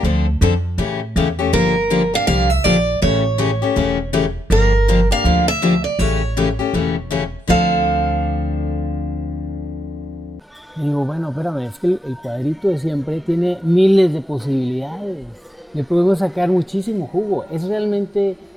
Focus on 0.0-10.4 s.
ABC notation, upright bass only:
X:1
M:4/4
L:1/8
Q:"Swing" 1/4=161
K:Dm
V:1 name="Upright bass" clef=bass
D,,2 F,,2 A,,2 E,,2 | G,,,4 C,,2 B,,,2 | A,,,4 E,,,4 | G,,,4 D,,4 |
A,,,4 E,,,4 | D,,8- | D,,8 |]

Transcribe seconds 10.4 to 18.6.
Y digo, bueno, espérame, es que el, cuadrito de siempre tiene miles de posibilidades. Le podemos sacar muchísimo jugo. Es realmente